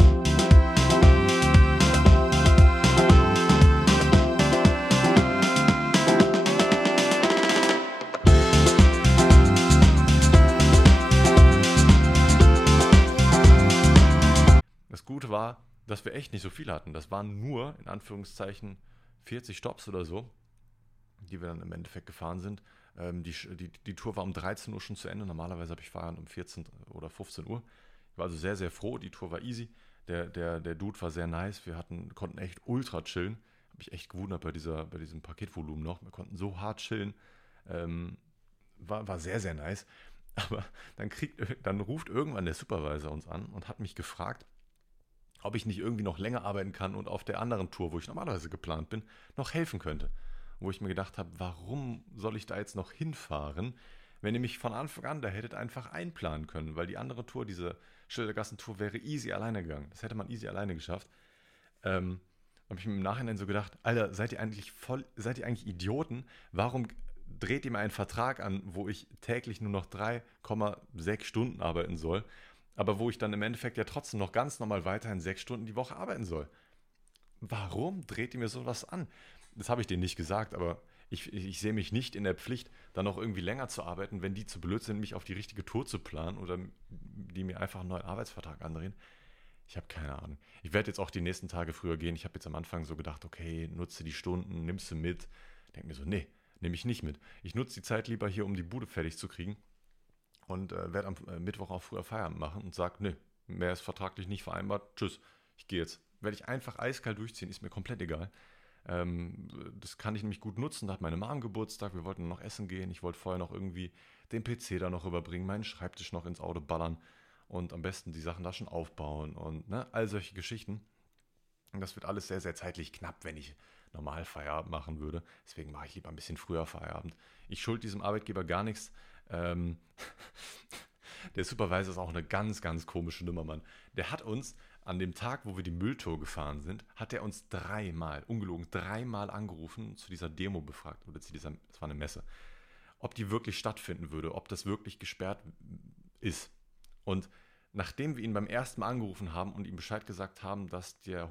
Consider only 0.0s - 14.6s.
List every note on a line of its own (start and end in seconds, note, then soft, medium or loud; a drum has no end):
0.00 0.11 D2 medium
0.00 0.87 F3 medium
0.00 0.87 C4 medium
0.00 0.19 F4 loud
0.00 0.19 G4 medium
0.00 0.88 G4 medium
0.00 0.19 C5 medium
0.00 7.71 C5 medium
0.00 0.19 E5 medium
0.00 0.87 E5 medium
0.00 7.71 G5 medium
0.00 7.71 E6 medium
0.25 0.36 D2 medium
0.25 1.03 E4 medium
0.25 open hi-hat loud
0.38 0.58 F4 medium
0.38 0.58 G4 medium
0.38 0.58 C5 medium
0.38 0.58 E5 medium
0.38 snare soft
0.38 closed hi-hat medium
0.51 kick loud
0.51 closed hi-hat medium
0.76 0.88 C2 medium
0.76 muted clean electric guitar stroke soft
0.76 snare soft
0.76 open hi-hat loud
0.89 2.03 F3 medium
0.89 2.03 C4 medium
0.89 2.04 G4 loud
0.89 2.03 E5 medium
0.89 closed hi-hat medium
1.02 1.14 C2 medium
1.02 1.16 F4 medium
1.02 1.79 G4 loud
1.02 1.16 G4 medium
1.02 1.16 C5 medium
1.02 1.17 E5 medium
1.02 kick loud
1.02 snare medium
1.02 closed hi-hat medium
1.17 1.27 G2 medium
1.28 muted clean electric guitar stroke soft
1.28 open hi-hat medium
1.42 1.77 D2 medium
1.42 closed hi-hat medium
1.54 kick loud
1.54 closed hi-hat medium
1.80 1.91 D2 medium
1.80 2.04 F4 medium
1.80 snare medium
1.80 open hi-hat loud
1.93 2.04 D2 medium
1.93 muted clean electric guitar stroke medium
1.93 closed hi-hat medium
2.05 2.18 D2 medium
2.05 2.94 F3 medium
2.05 2.94 C4 medium
2.05 2.26 F4 loud
2.05 2.26 G4 medium
2.05 2.95 G4 medium
2.05 2.26 C5 loud
2.05 2.26 E5 loud
2.05 2.94 E5 medium
2.05 kick loud
2.05 snare medium
2.05 closed hi-hat soft
2.32 2.43 D2 medium
2.32 3.11 F4 medium
2.32 open hi-hat loud
2.45 2.64 F4 medium
2.45 2.65 G4 medium
2.45 2.65 C5 medium
2.45 2.65 E5 medium
2.45 kick medium
2.45 closed hi-hat medium
2.58 kick loud
2.58 closed hi-hat medium
2.83 2.95 C2 medium
2.83 muted clean electric guitar stroke soft
2.83 snare medium
2.83 open hi-hat loud
2.96 4.10 F3 loud
2.96 4.10 C4 medium
2.96 4.11 G4 loud
2.96 4.10 E5 medium
2.96 closed hi-hat medium
3.09 3.21 C2 medium
3.09 3.23 F4 medium
3.09 3.23 G4 medium
3.09 3.87 A4 loud
3.09 3.23 C5 medium
3.09 3.24 E5 loud
3.09 kick loud
3.09 snare medium
3.09 closed hi-hat medium
3.23 3.33 G2 medium
3.35 muted clean electric guitar stroke soft
3.35 open hi-hat loud
3.49 3.84 D2 medium
3.49 snare medium
3.49 closed hi-hat medium
3.62 kick loud
3.62 closed hi-hat medium
3.87 3.99 D2 loud
3.87 4.12 G4 medium
3.87 snare medium
3.87 open hi-hat loud
4.00 4.11 D2 medium
4.00 muted clean electric guitar stroke medium
4.00 closed hi-hat medium
4.12 4.24 D2 loud
4.12 5.01 F3 medium
4.12 5.01 C4 medium
4.12 4.33 F4 loud
4.12 4.33 G4 medium
4.12 5.02 G4 medium
4.12 4.33 C5 loud
4.12 5.01 E5 medium
4.12 4.33 E5 loud
4.12 kick loud
4.12 snare medium
4.12 closed hi-hat soft
4.39 4.50 D2 medium
4.39 5.18 D4 medium
4.39 snare medium
4.39 open hi-hat loud
4.52 4.71 F4 medium
4.52 4.72 G4 medium
4.52 4.72 C5 medium
4.52 4.72 E5 loud
4.52 closed hi-hat medium
4.65 kick loud
4.65 snare medium
4.65 closed hi-hat soft
4.90 5.02 C2 medium
4.90 muted clean electric guitar stroke soft
4.90 snare medium
4.90 open hi-hat loud
5.03 5.14 F3 medium
5.03 5.14 C4 medium
5.03 5.15 E4 medium
5.03 5.15 G4 loud
5.03 closed hi-hat medium
5.16 5.28 C2 medium
5.16 6.04 F3 medium
5.16 5.30 F4 medium
5.16 5.96 F4 loud
5.16 5.30 G4 medium
5.16 5.31 C5 medium
5.16 5.31 E5 medium
5.16 kick loud
5.16 snare medium
5.16 closed hi-hat soft
5.30 5.40 G2 medium
5.42 muted clean electric guitar stroke soft
5.42 snare medium
5.42 open hi-hat loud
5.56 5.91 D2 medium
5.56 closed hi-hat medium
5.68 kick loud
5.68 snare medium
5.68 closed hi-hat medium
5.94 6.05 D2 loud
5.94 6.20 E4 loud
5.94 snare loud
5.94 open hi-hat loud
6.07 6.18 D2 loud
6.07 6.17 F3 loud
6.07 6.18 C4 medium
6.07 6.18 E4 medium
6.07 6.19 G4 loud
6.07 muted clean electric guitar stroke medium
6.07 closed hi-hat medium
6.19 6.31 D2 medium
6.19 6.69 F3 medium
6.19 6.70 C4 medium
6.19 6.40 F4 loud
6.19 6.40 G4 medium
6.19 6.70 G4 medium
6.19 6.40 C5 loud
6.19 6.70 E5 medium
6.19 6.40 E5 loud
6.19 kick loud
6.19 snare medium
6.19 closed hi-hat soft
6.34 snare medium
6.46 6.57 D2 medium
6.46 7.25 D4 loud
6.46 snare medium
6.46 open hi-hat loud
6.59 6.78 F4 medium
6.59 6.79 G4 medium
6.59 6.79 C5 medium
6.59 6.79 E5 loud
6.59 kick medium
6.59 snare medium
6.59 closed hi-hat medium
6.71 7.21 F3 medium
6.71 7.21 C4 medium
6.71 7.22 G4 medium
6.71 7.22 E5 medium
6.71 kick loud
6.71 snare loud
6.71 closed hi-hat soft
6.85 snare medium
6.97 7.09 C2 medium
6.97 muted clean electric guitar stroke soft
6.97 snare medium
6.97 open hi-hat loud
7.11 snare medium
7.11 closed hi-hat medium
7.22 7.47 F3 medium
7.22 7.47 C4 medium
7.22 7.48 E4 medium
7.22 7.75 E4 loud
7.22 7.37 F4 medium
7.22 7.37 G4 medium
7.22 7.48 G4 medium
7.22 7.37 C5 medium
7.22 7.37 E5 medium
7.22 kick loud
7.22 snare loud
7.22 closed hi-hat medium
7.30 snare medium
7.37 snare medium
7.43 snare medium
7.48 7.75 D2 loud
7.48 7.73 F3 medium
7.48 7.73 C4 medium
7.48 7.73 E4 medium
7.48 7.74 G4 medium
7.48 muted clean electric guitar stroke soft
7.48 snare loud
7.48 open hi-hat loud
7.56 snare medium
7.63 snare medium
7.63 closed hi-hat medium
7.69 snare medium
8.01 high tom medium
8.14 muted clean electric guitar stroke medium
8.14 mid tom medium
8.26 8.38 D2 medium
8.26 9.15 F3 medium
8.26 9.15 C4 medium
8.26 8.40 F4 medium
8.26 8.41 G4 medium
8.26 9.16 G4 medium
8.26 8.80 A4 loud
8.26 14.61 C5 medium
8.26 8.41 C5 medium
8.26 9.15 E5 medium
8.26 8.41 E5 loud
8.26 14.61 G5 medium
8.26 12.37 E6 medium
8.26 kick loud
8.26 closed hi-hat medium
8.26 crash loud
8.26 shaker medium
8.41 shaker soft
8.52 8.64 D2 medium
8.52 muted clean electric guitar stroke loud
8.52 open hi-hat loud
8.52 ride medium
8.66 8.98 F4 loud
8.66 8.98 G4 medium
8.66 8.99 C5 medium
8.66 8.99 E5 medium
8.66 closed hi-hat medium
8.66 shaker medium
8.79 9.06 G4 loud
8.79 kick loud
8.79 snare loud
8.79 closed hi-hat medium
8.79 shaker medium
8.93 shaker soft
9.04 9.16 C2 loud
9.04 9.30 F4 medium
9.04 open hi-hat loud
9.04 ride medium
9.17 10.31 F3 loud
9.17 10.31 C4 medium
9.17 10.32 G4 loud
9.17 10.31 E5 medium
9.17 closed hi-hat medium
9.17 shaker medium
9.30 9.42 C2 medium
9.30 9.44 F4 medium
9.30 10.04 F4 medium
9.30 9.44 G4 medium
9.30 9.44 C5 medium
9.30 9.44 E5 medium
9.30 kick loud
9.30 snare medium
9.30 closed hi-hat medium
9.30 shaker medium
9.44 9.54 G2 medium
9.44 shaker soft
9.56 muted clean electric guitar stroke soft
9.56 open hi-hat loud
9.56 ride medium
9.70 10.04 D2 medium
9.70 closed hi-hat medium
9.70 shaker medium
9.82 kick loud
9.82 snare loud
9.82 closed hi-hat medium
9.82 shaker medium
9.97 shaker soft
10.07 10.19 D2 loud
10.07 muted clean electric guitar stroke soft
10.07 open hi-hat loud
10.07 ride medium
10.22 10.32 D2 loud
10.22 closed hi-hat medium
10.22 shaker medium
10.33 10.45 D2 loud
10.33 11.21 F3 medium
10.33 11.22 C4 medium
10.33 10.80 E4 loud
10.33 10.47 F4 loud
10.33 10.48 G4 medium
10.33 11.22 G4 medium
10.33 10.48 C5 loud
10.33 11.22 E5 medium
10.33 10.48 E5 loud
10.33 kick loud
10.33 closed hi-hat medium
10.33 shaker medium
10.48 shaker soft
10.59 10.71 D2 medium
10.59 muted clean electric guitar stroke loud
10.59 open hi-hat loud
10.59 ride medium
10.73 11.05 F4 medium
10.73 11.05 G4 medium
10.73 11.05 C5 medium
10.73 11.06 E5 medium
10.73 kick medium
10.73 closed hi-hat medium
10.73 shaker medium
10.79 10.87 A4 medium
10.85 11.82 G4 loud
10.85 kick loud
10.85 snare loud
10.85 closed hi-hat medium
10.85 shaker medium
11.00 shaker soft
11.11 11.23 C2 medium
11.11 open hi-hat loud
11.11 ride medium
11.24 12.37 F3 loud
11.24 12.38 C4 medium
11.24 12.38 G4 loud
11.24 12.38 E5 medium
11.24 closed hi-hat medium
11.24 shaker medium
11.36 11.49 C2 medium
11.36 11.51 F4 medium
11.36 11.51 G4 medium
11.36 11.51 C5 medium
11.36 11.51 E5 loud
11.36 kick loud
11.36 closed hi-hat medium
11.36 shaker medium
11.51 11.61 G2 medium
11.51 shaker soft
11.62 muted clean electric guitar stroke soft
11.62 open hi-hat loud
11.62 ride medium
11.77 12.11 D2 medium
11.77 closed hi-hat medium
11.77 shaker medium
11.82 11.90 G4 medium
11.89 12.42 F4 loud
11.89 kick loud
11.89 snare loud
11.89 closed hi-hat medium
11.89 shaker medium
12.03 shaker soft
12.14 12.26 D2 loud
12.14 muted clean electric guitar stroke soft
12.14 open hi-hat loud
12.14 ride medium
12.28 12.38 D2 loud
12.28 closed hi-hat medium
12.28 shaker medium
12.40 12.52 D2 loud
12.40 13.28 F3 medium
12.40 13.29 C4 medium
12.40 12.54 F4 loud
12.40 12.54 G4 loud
12.40 13.29 G4 medium
12.40 12.92 A4 loud
12.40 12.54 C5 loud
12.40 12.55 F5 loud
12.40 14.61 D6 medium
12.40 kick loud
12.40 closed hi-hat medium
12.40 shaker medium
12.55 shaker soft
12.66 12.78 D2 medium
12.66 muted clean electric guitar stroke loud
12.66 open hi-hat loud
12.66 ride medium
12.80 13.12 F4 medium
12.80 13.12 G4 medium
12.80 13.12 C5 medium
12.80 13.12 E5 medium
12.80 closed hi-hat medium
12.80 shaker medium
12.93 13.04 G4 loud
12.93 kick loud
12.93 snare loud
12.93 closed hi-hat medium
12.93 shaker medium
13.07 shaker soft
13.18 13.30 C2 medium
13.18 13.43 F4 medium
13.18 open hi-hat loud
13.18 ride medium
13.31 14.44 F3 loud
13.31 14.45 C4 medium
13.31 14.45 G4 loud
13.31 14.45 E5 medium
13.31 closed hi-hat medium
13.31 shaker medium
13.44 13.56 C2 medium
13.44 13.58 F4 medium
13.44 13.93 F4 loud
13.44 13.58 G4 medium
13.44 13.58 C5 medium
13.44 13.58 E5 medium
13.44 kick loud
13.44 snare medium
13.44 closed hi-hat medium
13.44 shaker medium
13.58 13.68 G2 medium
13.58 shaker soft
13.70 muted clean electric guitar stroke soft
13.70 open hi-hat loud
13.70 ride medium
13.84 14.18 D2 medium
13.84 closed hi-hat medium
13.84 shaker medium
13.96 14.50 E4 medium
13.96 kick loud
13.96 snare loud
13.96 closed hi-hat medium
13.96 shaker medium
14.10 shaker soft
14.21 14.33 D2 loud
14.21 muted clean electric guitar stroke soft
14.21 open hi-hat loud
14.21 ride medium
14.36 14.46 D2 medium
14.36 closed hi-hat medium
14.36 shaker medium
14.47 14.59 D2 loud
14.47 14.61 F3 medium
14.47 14.61 C4 medium
14.47 14.61 F4 loud
14.47 14.61 G4 loud
14.47 14.61 G4 medium
14.47 14.61 C5 loud
14.47 14.61 E5 medium
14.47 14.61 E5 loud
14.47 kick loud
14.47 closed hi-hat soft
14.47 shaker medium